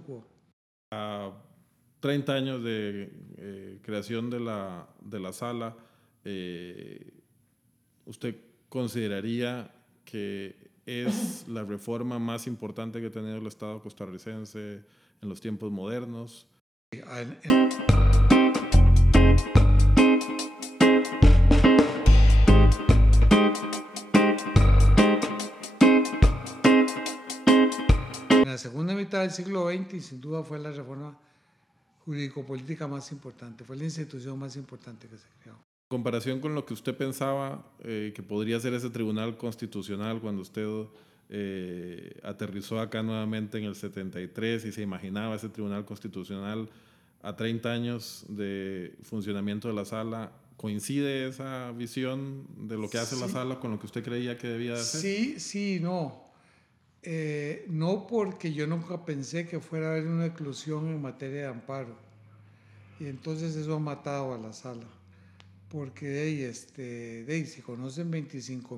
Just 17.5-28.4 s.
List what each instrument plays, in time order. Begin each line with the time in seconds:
Already playing: clean electric guitar C4
17.50 clean electric guitar D#4 G4 C5
17.71 closed hi-hat
17.89 fingered electric bass G1, kick, cross-stick, closed hi-hat
18.13 closed hi-hat
18.30 clean electric guitar C4 D#4 G4 C5, closed hi-hat
18.54 muted clean electric guitar stroke, cross-stick, closed hi-hat
18.72 fingered electric bass F1, closed hi-hat
18.96 closed hi-hat
19.14 fingered electric bass F1, clean electric guitar C4 D#4 G#4 C5, closed hi-hat
19.38 closed hi-hat
19.56 fingered electric bass G1, kick, cross-stick, closed hi-hat
19.80 closed hi-hat
19.97 clean electric guitar C4 D#4 G#4 C5, closed hi-hat
20.21 closed hi-hat
20.39 closed hi-hat
20.62 closed hi-hat
20.81 clean electric guitar C4 D#4 G#4 C5, closed hi-hat
21.05 closed hi-hat
21.22 fingered electric bass F1, kick, snare
21.51 snare
21.64 clean electric guitar C4 D#4 G#4 C5
21.79 snare
21.88 muted clean electric guitar stroke
22.06 fingered electric bass G#1, crash
22.30 closed hi-hat
22.48 fingered electric bass G#1, clean electric guitar G#3 D#4 G4 C5, closed hi-hat
22.72 closed hi-hat
22.89 fingered electric bass G#1, kick, cross-stick, closed hi-hat
23.13 closed hi-hat
23.31 clean electric guitar G#3 D#4 G4 C5, closed hi-hat
23.55 closed hi-hat
23.73 closed hi-hat
23.96 closed hi-hat
24.14 clean electric guitar G#3 D#4 G4 C5, closed hi-hat
24.38 closed hi-hat
24.56 fingered electric bass G1, kick, cross-stick, closed hi-hat
24.80 closed hi-hat
24.97 clean electric guitar G#3 D#4 G4 C5, closed hi-hat
25.22 cross-stick, closed hi-hat
25.40 closed hi-hat
25.63 closed hi-hat
25.81 clean electric guitar C4 D#4 G#4 C5, closed hi-hat
26.05 closed hi-hat
26.22 kick, cross-stick, closed hi-hat
26.46 closed hi-hat
26.64 clean electric guitar C4 D#4 G#4 C5, closed hi-hat
26.88 closed hi-hat
27.06 closed hi-hat
27.30 closed hi-hat
27.47 clean electric guitar C4 D#4 G#4 C5, closed hi-hat
27.72 closed hi-hat
27.89 kick, cross-stick, closed hi-hat
28.14 closed hi-hat
28.30 clean electric guitar C4 D#4 G#4 C5, closed hi-hat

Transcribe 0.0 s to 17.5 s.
quo. A 30 años de eh, creación de la, de la sala, eh, ¿usted consideraría que es la reforma más importante que ha tenido el Estado costarricense en los tiempos modernos? En